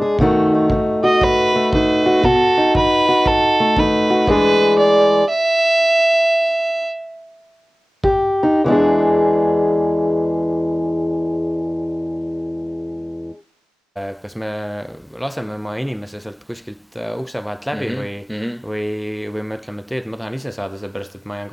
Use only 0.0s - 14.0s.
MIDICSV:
0, 0, Header, 1, 4, 480
1, 0, Start_track
1, 0, Tempo, 512821
1, 166, Time_signature, 4, 2, 24, 8
1, 4486, Tempo, 530035
1, 6406, Tempo, 573614
1, 7846, Tempo, 600000
1, 12103, End_track
2, 0, Start_track
2, 0, Title_t, "Fiddle"
2, 0, Program_c, 0, 110
2, 974, Note_on_c, 0, 75, 78
2, 1151, Note_on_c, 0, 71, 87
2, 1165, Note_off_c, 0, 75, 0
2, 1618, Note_off_c, 0, 71, 0
2, 1625, Note_on_c, 0, 71, 79
2, 2105, Note_on_c, 0, 69, 86
2, 2119, Note_off_c, 0, 71, 0
2, 2575, Note_off_c, 0, 69, 0
2, 2588, Note_on_c, 0, 71, 87
2, 3063, Note_on_c, 0, 69, 88
2, 3077, Note_off_c, 0, 71, 0
2, 3545, Note_on_c, 0, 71, 81
2, 3559, Note_off_c, 0, 69, 0
2, 4015, Note_off_c, 0, 71, 0
2, 4022, Note_on_c, 0, 71, 94
2, 4461, Note_off_c, 0, 71, 0
2, 4479, Note_on_c, 0, 74, 97
2, 4918, Note_off_c, 0, 74, 0
2, 4937, Note_on_c, 0, 76, 114
2, 6360, Note_off_c, 0, 76, 0
2, 12103, End_track
3, 0, Start_track
3, 0, Title_t, "Steel-string acoustic guitar"
3, 0, Program_c, 1, 25
3, 0, Note_on_c, 1, 52, 59
3, 0, Note_on_c, 1, 56, 63
3, 0, Note_on_c, 1, 62, 60
3, 15, Note_on_c, 1, 68, 66
3, 136, Note_off_c, 1, 52, 0
3, 155, Note_off_c, 1, 56, 0
3, 157, Note_off_c, 1, 62, 0
3, 158, Note_off_c, 1, 68, 0
3, 186, Note_on_c, 1, 47, 83
3, 195, Note_on_c, 1, 51, 65
3, 202, Note_on_c, 1, 57, 72
3, 208, Note_on_c, 1, 63, 65
3, 215, Note_on_c, 1, 66, 72
3, 507, Note_off_c, 1, 63, 0
3, 511, Note_on_c, 1, 63, 53
3, 620, Note_off_c, 1, 47, 0
3, 661, Note_off_c, 1, 51, 0
3, 671, Note_on_c, 1, 51, 68
3, 966, Note_off_c, 1, 66, 0
3, 970, Note_on_c, 1, 66, 66
3, 1103, Note_off_c, 1, 51, 0
3, 1146, Note_on_c, 1, 42, 67
3, 1445, Note_off_c, 1, 57, 0
3, 1456, Note_on_c, 1, 57, 61
3, 1580, Note_off_c, 1, 42, 0
3, 1623, Note_off_c, 1, 63, 0
3, 1632, Note_on_c, 1, 51, 63
3, 1638, Note_on_c, 1, 63, 60
3, 1917, Note_off_c, 1, 66, 0
3, 1928, Note_on_c, 1, 66, 68
3, 2063, Note_off_c, 1, 51, 0
3, 2074, Note_off_c, 1, 66, 0
3, 2078, Note_off_c, 1, 57, 0
3, 2078, Note_off_c, 1, 63, 0
3, 2101, Note_on_c, 1, 47, 86
3, 2106, Note_on_c, 1, 66, 83
3, 2409, Note_on_c, 1, 63, 62
3, 2538, Note_off_c, 1, 47, 0
3, 2586, Note_on_c, 1, 51, 65
3, 2878, Note_off_c, 1, 66, 0
3, 2888, Note_on_c, 1, 66, 73
3, 3020, Note_off_c, 1, 51, 0
3, 3060, Note_on_c, 1, 42, 68
3, 3368, Note_on_c, 1, 57, 59
3, 3497, Note_off_c, 1, 42, 0
3, 3526, Note_off_c, 1, 63, 0
3, 3535, Note_on_c, 1, 51, 63
3, 3538, Note_on_c, 1, 63, 57
3, 3828, Note_off_c, 1, 66, 0
3, 3840, Note_on_c, 1, 66, 71
3, 3974, Note_off_c, 1, 51, 0
3, 3989, Note_off_c, 1, 66, 0
3, 3990, Note_off_c, 1, 63, 0
3, 3993, Note_off_c, 1, 57, 0
3, 4007, Note_on_c, 1, 40, 84
3, 4011, Note_on_c, 1, 52, 70
3, 4020, Note_on_c, 1, 56, 70
3, 4025, Note_on_c, 1, 62, 70
3, 4032, Note_on_c, 1, 68, 70
3, 4416, Note_off_c, 1, 40, 0
3, 4883, Note_off_c, 1, 52, 0
3, 4883, Note_off_c, 1, 56, 0
3, 4883, Note_off_c, 1, 62, 0
3, 4883, Note_off_c, 1, 68, 0
3, 7346, Note_on_c, 1, 41, 73
3, 7352, Note_on_c, 1, 67, 61
3, 7675, Note_on_c, 1, 63, 61
3, 7806, Note_off_c, 1, 41, 0
3, 7823, Note_off_c, 1, 67, 0
3, 7830, Note_off_c, 1, 63, 0
3, 7851, Note_on_c, 1, 40, 70
3, 7864, Note_on_c, 1, 52, 69
3, 7880, Note_on_c, 1, 56, 70
3, 7898, Note_on_c, 1, 62, 64
3, 7916, Note_on_c, 1, 68, 67
3, 11579, Note_off_c, 1, 40, 0
3, 11591, Note_off_c, 1, 52, 0
3, 11608, Note_off_c, 1, 56, 0
3, 11625, Note_off_c, 1, 62, 0
3, 11644, Note_off_c, 1, 68, 0
3, 12103, End_track
4, 0, Start_track
4, 0, Title_t, "Drums"
4, 175, Note_on_c, 9, 36, 66
4, 268, Note_off_c, 9, 36, 0
4, 652, Note_on_c, 9, 36, 68
4, 746, Note_off_c, 9, 36, 0
4, 1135, Note_on_c, 9, 36, 68
4, 1229, Note_off_c, 9, 36, 0
4, 1616, Note_on_c, 9, 36, 74
4, 1710, Note_off_c, 9, 36, 0
4, 2094, Note_on_c, 9, 36, 69
4, 2187, Note_off_c, 9, 36, 0
4, 2573, Note_on_c, 9, 36, 71
4, 2667, Note_off_c, 9, 36, 0
4, 3049, Note_on_c, 9, 36, 74
4, 3142, Note_off_c, 9, 36, 0
4, 3524, Note_on_c, 9, 36, 70
4, 3618, Note_off_c, 9, 36, 0
4, 4000, Note_on_c, 9, 36, 69
4, 4094, Note_off_c, 9, 36, 0
4, 7345, Note_on_c, 9, 36, 69
4, 7429, Note_off_c, 9, 36, 0
4, 12103, End_track
0, 0, End_of_file